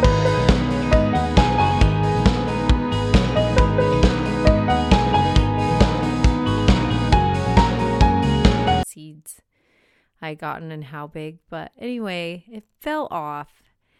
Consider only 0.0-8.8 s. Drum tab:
CC |x-------|--------|--------|--------|
HH |-oxoxoxo|xoxo-oxo|xoxoxoxo|xoxoxoxo|
SD |--o---o-|--o---o-|--o---o-|--o---o-|
BD |o-o-o-o-|o-o-o-o-|o-o-o-o-|o-o-o-o-|

CC |--------|
HH |xoxoxoxo|
SD |--o---o-|
BD |o-o-o-o-|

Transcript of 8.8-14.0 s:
seeds I gotten and how big, but anyway, it fell off.